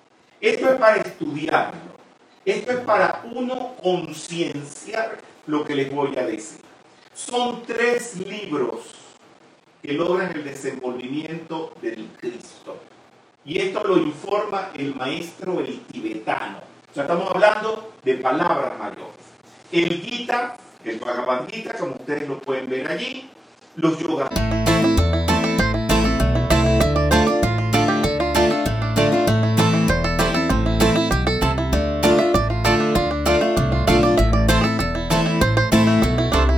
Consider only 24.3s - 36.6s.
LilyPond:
<<
  \new Staff \with { instrumentName = "Mandolin" } { \time 4/4 \key a \minor \tempo 4 = 195 r4 <a e' c'' a''>8 r4. <a e' c'' a''>8 r8 | r4 <a e' c'' a''>8 r4. <a e' c'' a''>8 r8 | r4 <a f' d'' a''>8 r4. <a f' d'' a''>8 r8 | r4 <a f' d'' a''>8 r4. <a f' d'' a''>8 r8 |
r4 <a e' c'' a''>8 r4. <a e' c'' a''>8 r8 | r4 <a e' c'' a''>8 r4. <a e' c'' a''>8 r8 | r4 <a f' d'' a''>8 r4. <a f' d'' a''>8 r8 | r4 <a f' d'' a''>8 r4. <a f' d'' a''>8 r8 |
r4 <a e' c'' a''>8 r4. <a e' c'' a''>8 r8 | r4 <a e' c'' a''>8 r4. <a e' c'' a''>8 r8 | }
  \new Staff \with { instrumentName = "Five-string banjo" } { \time 4/4 \key a \minor << { r4. e'8 a'4. a'8 | c''4. r4. e''4 | e''8 d''8 c''8 d''8 f'4. g'8 | a'8 f'2~ f'8 r4 |
r4 a'4 c''8 a'8 g'8 a'8 | c'4. e'8 g'8 a'4.~ | a'4 r8 e''8 d''4 a'4 | f'8 r2 r8 f''8 d''8 |
e''8 d''8 c''16. gis'32 a'8 a'4 r4 | c''8 c''4. a'4 d'8 r8 | } \\ { a8 e'8 e'4. e'8 a'4~ | a'8 e'8 a8 a'8 a8 e'4 e'8 | r2 r8 f'8 a'4~ | a'8 r8 a8 a'8 a8 d'8 a8 f'8 |
a8 e'4 e4. r4 | r8 e'8 e'4. r8 a'8 e'8 | a4 d'4. f'4 d'8~ | d'8 d'8 f'8 a8 d'8 f'4. |
r2 r8 e'8 a'8 e'8~ | e'4 e'8 a4 e'4 e'8 | } >> }
  \new Staff \with { instrumentName = "Steel-string acoustic guitar" } { \time 4/4 \key a \minor << { r4 <e a c' e'>8 <c' e'>8 r4 <e a c' e'>4 | r4 <e a c' e'>8 <c' e'>8 r4 <e a c' e'>4 | r4 <d a d' f'>8 <d' f'>8 r4 <d a d' f'>4 | r4 <d a d' f'>8 <d' f'>8 r4 <d a d' f'>8 <d' f'>8 |
r4 <e a c' e'>4 r4 <e a c' e'>8 <c' e'>8 | r4 <e a c' e'>8 <c' e'>8 r2 | r4 <d a d' f'>8 <d' f'>8 r4 <d a d' f'>4 | r4 <d a d' f'>8 <d' f'>8 r4 <d a d' f'>8 <d' f'>8 |
r4 <e a c' e'>8 <c' e'>8 r4 <e a c' e'>4 | r4 <e a c' e'>4 r2 | } \\ { a,2 e,2 | a,2 e,2 | d2 a,2 | d2 a,2 |
a,2 e,2 | a,2 b,4 c4 | d2 a,2 | d2 a,2 |
a,2 e,2 | a,2 b,4 c4 | } >> }
  \new Staff \with { instrumentName = "Upright bass" } { \clef bass \time 4/4 \key a \minor a,,2 e,2 | a,,4 a,,4 b,,4 c,4 | d,2 a,,2 | d,2 a,,2 |
a,,2 e,,2 | a,,2 b,,4 c,4 | d,2 a,,2 | d,2 c,4 b,,4 |
a,,2 e,,2 | a,,4 a,,4 b,,4 c,4 | }
>>